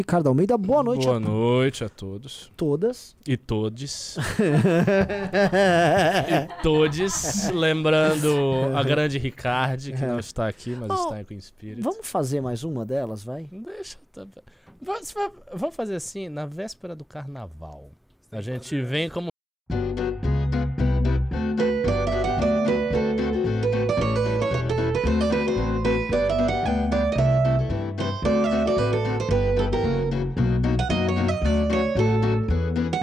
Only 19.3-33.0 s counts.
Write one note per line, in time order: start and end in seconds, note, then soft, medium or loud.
19.70 20.13 G1 medium
19.70 19.89 D3 soft
19.70 19.90 F#3 medium
19.70 19.90 B3 medium
19.70 19.90 D4 medium
19.70 19.90 G4 medium
19.97 20.07 D3 medium
19.97 20.07 F#3 medium
19.97 20.08 B3 medium
19.97 20.08 D4 medium
19.97 20.08 G4 medium
20.23 20.66 C#2 medium
20.23 20.42 C#3 soft
20.23 20.42 G#3 medium
20.23 20.43 B3 medium
20.23 20.43 F4 soft
20.23 20.43 G#4 medium
20.52 20.62 C#3 medium
20.52 20.62 G#3 medium
20.52 20.62 B3 medium
20.52 20.62 F4 medium
20.52 20.62 G#4 medium
20.78 21.21 C2 medium
20.78 20.97 C3 medium
20.78 20.97 G3 soft
20.78 20.97 B3 medium
20.78 20.97 E4 medium
20.78 20.97 G4 medium
21.05 21.15 C3 medium
21.05 21.15 G3 medium
21.05 21.15 B3 medium
21.05 21.15 E4 medium
21.05 21.15 G4 medium
21.31 21.74 D2 medium
21.31 21.50 D3 soft
21.31 21.50 A3 medium
21.31 21.50 C4 medium
21.31 21.51 F#4 medium
21.31 21.51 A4 medium
21.57 21.68 D3 medium
21.57 21.68 A3 medium
21.57 21.68 C4 medium
21.57 21.68 F#4 medium
21.57 21.68 A4 medium
21.57 21.84 B4 medium
21.84 22.27 G1 medium
21.84 22.03 D3 medium
21.84 22.03 F#3 medium
21.84 22.03 B3 medium
21.84 22.03 D4 medium
21.84 22.03 G4 medium
21.84 22.04 D5 medium
22.07 22.21 E5 medium
22.11 22.21 D3 medium
22.11 22.22 F#3 medium
22.11 22.22 B3 medium
22.11 22.22 D4 medium
22.11 22.22 G4 medium
22.24 22.38 G4 soft
22.24 22.39 F#5 medium
22.29 22.38 B3 soft
22.29 22.38 D4 soft
22.37 22.80 D2 medium
22.37 22.56 D3 medium
22.37 22.56 F#3 medium
22.37 22.57 B3 medium
22.37 22.57 D4 medium
22.37 22.57 G4 medium
22.42 22.65 D5 medium
22.65 22.75 D3 medium
22.65 22.75 F#3 medium
22.65 22.75 B3 medium
22.65 22.76 D4 medium
22.65 22.76 G4 medium
22.65 22.94 B4 medium
22.90 23.33 D2 medium
22.90 23.10 D3 medium
22.90 23.10 A3 medium
22.90 23.10 C4 medium
22.90 23.11 F#4 medium
22.90 23.10 A4 medium
22.95 23.32 A4 medium
23.18 23.28 D3 medium
23.18 23.28 A3 medium
23.18 23.28 C4 medium
23.18 23.28 F#4 medium
23.18 23.28 A4 medium
23.33 23.45 C4 soft
23.33 23.45 F#4 soft
23.33 23.44 A4 soft
23.44 23.87 A1 medium
23.44 23.63 D3 medium
23.44 23.63 A3 medium
23.44 23.64 C4 medium
23.44 23.64 F#4 medium
23.44 23.64 A4 medium
23.63 23.88 B4 medium
23.72 23.82 D3 medium
23.72 23.82 A3 medium
23.72 23.82 C4 medium
23.72 23.82 F#4 medium
23.72 23.82 A4 medium
23.89 23.99 D5 medium
23.97 24.40 A1 medium
23.97 24.16 E3 medium
23.97 24.16 G3 medium
23.97 24.16 C#4 medium
23.97 24.16 E4 medium
23.97 24.16 A4 medium
24.01 24.16 C#5 medium
24.16 24.41 B4 medium
24.24 24.34 E3 medium
24.24 24.35 G3 medium
24.24 24.35 C#4 medium
24.24 24.35 E4 medium
24.24 24.35 A4 medium
24.39 24.50 C#4 soft
24.39 24.50 E4 soft
24.39 24.50 A4 soft
24.39 24.52 C#5 medium
24.50 24.93 E1 medium
24.50 24.69 E3 soft
24.50 24.69 G3 medium
24.50 24.70 C#4 medium
24.50 24.69 E4 medium
24.50 24.70 A4 medium
24.50 24.59 C#5 medium
24.69 24.95 A4 medium
24.78 24.88 E3 medium
24.78 24.88 G3 medium
24.78 24.88 C#4 medium
24.78 24.88 E4 medium
24.78 24.89 A4 medium
24.95 25.04 B4 medium
25.04 25.46 D2 medium
25.04 25.23 D3 medium
25.04 25.23 A3 medium
25.04 25.23 C4 medium
25.04 25.23 F#4 medium
25.04 25.23 A4 medium
25.04 25.20 C5 medium
25.20 25.32 D5 medium
25.30 25.40 D3 medium
25.30 25.41 A3 medium
25.30 25.41 C4 medium
25.30 25.41 F#4 medium
25.30 25.41 A4 medium
25.30 25.47 B4 medium
25.45 25.56 C4 soft
25.45 25.57 F#4 soft
25.45 25.57 A4 soft
25.45 25.84 C5 medium
25.56 25.99 A1 medium
25.56 25.76 D3 soft
25.56 25.76 A3 medium
25.56 25.76 C4 medium
25.56 25.76 F#4 medium
25.56 25.76 A4 medium
25.84 25.94 D3 medium
25.84 25.95 A3 medium
25.84 25.95 C4 medium
25.84 25.95 F#4 medium
25.84 25.95 A4 medium
25.84 26.12 B4 medium
26.09 26.52 G1 medium
26.09 26.29 D3 medium
26.09 26.30 G3 medium
26.09 26.30 B3 medium
26.09 26.30 D4 medium
26.09 26.30 G4 medium
26.09 26.29 D5 medium
26.30 26.47 E5 medium
26.38 26.48 D3 medium
26.38 26.48 G3 medium
26.38 26.48 B3 medium
26.38 26.48 D4 medium
26.38 26.48 G4 medium
26.48 26.66 F#5 medium
26.53 26.65 B3 soft
26.53 26.65 D4 soft
26.53 26.64 G4 soft
26.63 27.06 D2 medium
26.63 26.83 D3 medium
26.63 26.84 G3 soft
26.63 26.84 B3 medium
26.63 26.91 G5 medium
26.67 26.84 D4 medium
26.67 26.84 G4 medium
26.91 27.01 D3 medium
26.91 27.01 G3 medium
26.91 27.01 B3 medium
26.91 27.01 D4 medium
26.91 27.02 G4 medium
26.91 27.10 D5 medium
27.12 27.59 C2 medium
27.12 27.18 D#5 medium
27.18 27.36 C3 soft
27.18 27.36 E3 medium
27.18 27.36 A3 medium
27.18 27.36 E4 medium
27.18 27.36 A4 medium
27.18 27.57 E5 medium
27.44 27.54 C3 medium
27.44 27.54 E3 medium
27.44 27.55 A3 medium
27.44 27.55 E4 medium
27.44 27.55 A4 medium
27.59 27.69 A3 soft
27.59 27.69 E4 soft
27.59 27.69 A4 medium
27.69 28.12 G2 medium
27.69 27.88 C3 medium
27.69 27.89 E3 soft
27.69 27.89 A3 medium
27.69 27.88 E4 medium
27.69 27.89 A4 medium
27.98 28.08 C3 medium
27.98 28.08 E3 medium
27.98 28.08 A3 medium
27.98 28.08 E4 medium
27.98 28.08 A4 medium
27.98 28.23 C5 medium
28.22 28.65 D2 medium
28.22 28.42 D3 medium
28.22 28.43 A3 medium
28.22 28.43 C4 medium
28.22 28.43 F#4 medium
28.22 28.43 A4 medium
28.22 28.44 D5 loud
28.44 28.67 E5 medium
28.51 28.61 D3 medium
28.51 28.61 A3 medium
28.51 28.61 C4 medium
28.51 28.61 F#4 medium
28.51 28.61 A4 medium
28.65 28.77 C4 soft
28.65 28.77 F#4 soft
28.65 28.76 A4 soft
28.65 28.78 D5 medium
28.76 29.19 A1 medium
28.76 28.96 D3 medium
28.76 28.96 A3 medium
28.76 28.96 C4 medium
28.76 28.96 F#4 medium
28.76 28.96 A4 medium
28.76 28.92 B4 medium
28.93 29.19 A4 medium
29.04 29.14 D3 medium
29.04 29.14 A3 medium
29.04 29.15 C4 medium
29.04 29.15 F#4 medium
29.04 29.15 A4 medium
29.20 29.30 C5 medium
29.29 29.72 G1 medium
29.29 29.49 G3 medium
29.29 29.49 B3 medium
29.29 29.49 E4 medium
29.29 29.49 G4 medium
29.29 29.55 B4 medium
29.56 29.67 G3 medium
29.56 29.67 B3 medium
29.56 29.67 E4 medium
29.56 29.67 G4 medium
29.56 29.64 A4 medium
29.72 29.84 B3 soft
29.72 29.83 E4 soft
29.72 29.83 G4 soft
29.72 30.08 A#4 medium
29.83 30.26 F#1 medium
29.83 30.02 C#3 medium
29.83 30.02 E3 medium
29.83 30.02 A#3 medium
29.83 30.02 C#4 medium
29.83 30.02 F#4 medium
30.11 30.21 C#3 medium
30.11 30.21 E3 medium
30.11 30.21 A#3 medium
30.11 30.21 C#4 medium
30.11 30.21 F#4 medium
30.37 30.79 B1 medium
30.37 30.55 B2 medium
30.37 30.55 F#3 medium
30.37 30.55 A#3 medium
30.37 30.55 D#4 medium
30.37 30.55 F#4 medium
30.63 30.73 B2 medium
30.63 30.74 F#3 medium
30.63 30.74 A#3 medium
30.63 30.74 D#4 medium
30.63 30.74 F#4 medium
30.79 30.90 F#5 medium
30.89 31.32 F#2 medium
30.89 31.08 B2 medium
30.89 31.08 F#3 medium
30.89 31.09 A#3 medium
30.89 31.09 D#4 medium
30.89 31.09 F#4 medium
30.89 31.06 D#5 loud
31.08 31.28 C#5 medium
31.16 31.26 B2 medium
31.16 31.27 F#3 medium
31.16 31.27 A#3 medium
31.16 31.27 D#4 medium
31.16 31.27 F#4 medium
31.28 31.45 D#5 medium
31.42 31.85 D2 medium
31.42 31.62 D3 medium
31.42 31.62 F#3 medium
31.42 31.62 A3 medium
31.42 31.62 C#4 medium
31.42 31.62 F#4 medium
31.42 31.71 D5 medium
31.69 31.80 D3 medium
31.69 31.80 F#3 medium
31.69 31.80 A3 medium
31.69 31.80 C#4 medium
31.69 31.80 F#4 medium
31.69 31.96 C#5 medium
31.95 32.38 A1 medium
31.95 32.14 D3 medium
31.95 32.15 F#3 medium
31.95 32.15 A3 medium
31.95 32.15 C#4 medium
31.95 32.15 F#4 medium
31.95 32.36 A4 medium
32.22 32.33 D3 medium
32.22 32.33 F#3 medium
32.22 32.33 A3 medium
32.22 32.33 C#4 medium
32.22 32.33 F#4 medium
32.48 32.91 E2 medium
32.48 32.68 E3 medium
32.48 32.68 B3 medium
32.48 32.68 C#4 medium
32.48 32.68 G#4 medium
32.76 32.86 E3 medium
32.76 32.86 B3 medium
32.76 32.86 C#4 medium
32.76 32.87 G#4 medium
32.93 33.02 F#5 loud